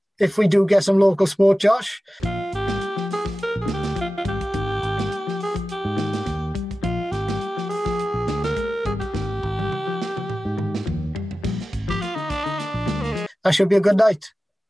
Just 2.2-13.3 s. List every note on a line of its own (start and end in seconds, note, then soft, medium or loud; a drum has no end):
2.23 2.37 A#1 loud
2.23 2.40 F3 medium
2.23 2.51 F4 medium
2.23 kick medium
2.23 closed hi-hat medium
2.52 2.77 G#1 medium
2.52 3.07 G4 medium
2.52 closed hi-hat soft
2.68 2.85 G3 medium
2.68 snare medium
2.68 closed hi-hat medium
2.81 closed hi-hat medium
2.97 3.14 F3 medium
2.97 snare soft
3.10 3.25 G#4 loud
3.10 snare soft
3.10 open hi-hat medium
3.25 3.42 F3 medium
3.25 kick medium
3.25 snare soft
3.38 closed hi-hat medium
3.43 3.56 A#4 loud
3.56 3.66 A#1 medium
3.61 3.70 G#4 medium
3.66 3.92 D2 medium
3.66 3.83 D3 medium
3.66 snare medium
3.66 closed hi-hat medium
3.73 3.97 G4 medium
3.83 snare medium
3.83 closed hi-hat medium
3.96 4.13 F3 medium
3.96 kick medium
3.96 closed hi-hat medium
4.01 4.07 F4 medium
4.17 4.22 F4 medium
4.25 4.38 G#1 medium
4.25 4.42 G3 medium
4.25 5.38 G4 loud
4.25 kick medium
4.25 closed hi-hat medium
4.41 kick medium
4.41 closed hi-hat medium
4.53 4.79 G#1 loud
4.53 4.72 D#3 medium
4.53 kick medium
4.53 closed hi-hat medium
4.83 5.07 G#1 medium
4.83 closed hi-hat medium
4.98 5.15 G3 medium
4.98 snare medium
4.98 closed hi-hat medium
5.12 closed hi-hat medium
5.27 5.44 F3 medium
5.27 snare soft
5.40 5.55 G#4 loud
5.40 open hi-hat medium
5.54 5.72 F3 medium
5.54 kick medium
5.54 closed hi-hat medium
5.69 6.53 G4 medium
5.69 closed hi-hat medium
5.85 6.20 G#2 medium
5.97 6.14 D#3 medium
5.97 snare medium
5.97 closed hi-hat medium
6.13 snare medium
6.13 closed hi-hat medium
6.26 6.51 D#2 medium
6.26 muted clean electric guitar stroke medium
6.26 kick medium
6.26 snare soft
6.26 closed hi-hat medium
6.55 6.72 G3 medium
6.55 kick medium
6.55 closed hi-hat medium
6.71 kick medium
6.71 closed hi-hat soft
6.83 6.97 A#1 loud
6.83 7.00 F3 medium
6.83 7.13 F4 loud
6.83 kick medium
6.83 closed hi-hat medium
7.11 7.37 G#1 medium
7.11 7.69 G4 medium
7.11 snare soft
7.11 closed hi-hat medium
7.28 7.46 G3 medium
7.28 snare medium
7.28 closed hi-hat medium
7.41 closed hi-hat medium
7.57 7.74 F3 medium
7.57 snare soft
7.69 8.39 G#4 loud
7.69 open hi-hat medium
7.85 8.03 F3 medium
7.85 kick medium
7.85 snare soft
7.99 closed hi-hat medium
8.14 8.25 A#1 medium
8.27 8.52 D2 medium
8.27 8.46 D3 medium
8.27 snare medium
8.27 closed hi-hat medium
8.43 8.83 A#4 loud
8.43 snare medium
8.43 closed hi-hat medium
8.56 8.74 G#3 medium
8.56 kick medium
8.56 closed hi-hat medium
8.85 8.99 G#1 medium
8.85 9.03 G3 medium
8.85 8.93 G#4 medium
8.85 kick medium
8.85 closed hi-hat medium
9.00 10.82 G4 loud
9.00 kick medium
9.00 closed hi-hat medium
9.14 9.39 G#1 medium
9.14 9.31 D#3 medium
9.14 kick medium
9.14 snare medium
9.43 9.68 G#1 medium
9.43 kick medium
9.59 9.76 G3 medium
9.59 high tom medium
9.72 mid tom medium
9.87 10.05 F3 medium
10.02 snare medium
10.17 10.34 F3 medium
10.17 mid tom medium
10.30 mid tom medium
10.45 10.81 G#2 medium
10.58 10.75 D#3 medium
10.58 mid tom medium
10.75 snare medium
10.86 11.11 D#2 medium
10.86 11.03 F3 medium
10.86 kick medium
10.86 floor tom medium
11.15 11.32 G3 medium
11.15 floor tom medium
11.31 floor tom medium
11.44 11.58 A#1 loud
11.44 11.61 G3 medium
11.44 kick loud
11.44 snare soft
11.44 crash medium
11.60 snare soft
11.60 closed hi-hat soft
11.73 11.97 G#1 medium
11.73 kick medium
11.73 closed hi-hat medium
11.88 12.05 F3 medium
11.88 12.02 G4 medium
11.88 kick medium
11.88 snare soft
12.01 12.16 F4 medium
12.01 snare soft
12.01 closed hi-hat medium
12.15 12.33 D3 medium
12.15 12.31 D#4 medium
12.15 closed hi-hat soft
12.29 12.45 D4 loud
12.29 kick medium
12.29 snare soft
12.29 closed hi-hat medium
12.44 12.63 D3 medium
12.44 12.60 D#4 medium
12.44 closed hi-hat soft
12.59 13.03 D4 medium
12.59 snare soft
12.59 closed hi-hat medium
12.74 12.85 A#1 medium
12.86 13.12 D2 medium
12.86 13.04 G3 medium
12.86 snare medium
12.86 closed hi-hat medium
13.02 13.14 A#3 medium
13.02 snare soft
13.02 closed hi-hat soft
13.13 13.26 F3 medium
13.13 13.26 G#3 medium
13.17 closed hi-hat medium